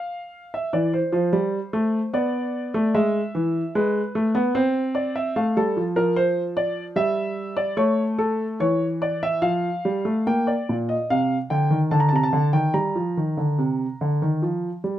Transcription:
Already playing: F5
0.54 E5
0.73 E3 D5
0.93 C5
1.12 F3 C5
1.33 G3
1.73 A3
2.13 B3 D5
2.74 A3
2.94 G#3 E5
3.35 E3
3.75 G#3 B4
4.15 A3
4.35 B3
4.55 C4 C5
4.95 D5
5.16 E5
5.36 A3 F5
5.57 G3 A4
5.77 F3
5.96 F3 A#4
6.16 C5
6.57 D5
6.96 G3 E5
7.57 D5
7.77 A3 C#5
8.18 A4
8.60 E3 C#5
9.02 D5
9.23 E5
9.42 F3 F5
9.85 G3
10.05 A3
10.27 A#3 G5
10.47 D5
10.69 A#2
10.89 D#5
11.10 C3 F5
11.50 D3 G5
11.71 D#3
11.91 D3 A5
12.00 A#5
12.09 C3 A5
12.16 A#5
12.23 A5
12.33 D3
12.53 D#3 G5
12.74 G3 A#5
12.96 F3
13.17 D#3
13.37 D3
13.58 C3
14.01 D3
14.22 D#3
14.42 F3
14.84 G3

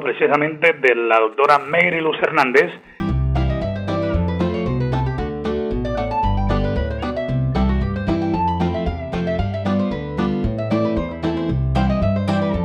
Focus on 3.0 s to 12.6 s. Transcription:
3.09 C2 C3
3.35 E3 G3 C4 E4 F5
3.50 D#5
3.61 G1 G2 E5
3.76 C5
3.87 E3 G3 C4 E4 D5
4.02 B4
4.13 F2 A4
4.28 B4
4.39 F3 A3 C4 F4 C5
4.54 C#5
4.66 C2 B2 C5
4.80 B4
4.92 C3 A3 C4 F4 A4
5.06 G4
5.18 D2 D3 F#4
5.44 D3 A3 D4 F#4
5.71 A1 B2
5.85 D5
5.97 A2 A3 D4 F#5
6.11 A5
6.23 G1 G2 B5
6.37 G5
6.49 D3 G3 B3 D4 G4 D5
6.64 B4
6.75 D2 A2 B4
6.90 C5
7.02 B2 G3 B3 D4 D5
7.16 E5
7.28 C2 C3
7.54 C2 E3 G3 C4 E4 A4
7.69 F#4
7.81 D2 G2 G4
7.96 C5
8.07 E2 E3 G3 C4 E4 E5
8.22 G5
8.33 F2 A5
8.47 B5
8.60 F3 A3 C4 F4 G5
8.74 E5
8.86 E2 C3 F5
9.01 E5
9.12 F2 F3 A3 C4 F4 C5
9.27 E5
9.39 G2 G3 F5
9.54 E5
9.65 G3 B3 D4 F4 D5
9.79 C5
9.91 D2 D3 B4
10.17 G3 B3 D4 F4
10.44 A2
10.58 E5
10.70 E3 A3 C4 E4 D5
10.85 B4
10.96 E2 C5
11.11 E4
11.23 E3 A3 C4 E4 A4
11.37 C5
11.49 C2 C3
11.75 E3 G3 C4 E4 C5 F5 G5
11.90 D#5
12.01 G2 E5
12.16 C5
12.28 E3 G3 C4 E4 C5 D5 G5
12.42 B4
12.54 F2 A4

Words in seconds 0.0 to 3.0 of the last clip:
precisamente de la doctora Meriluz Hernández,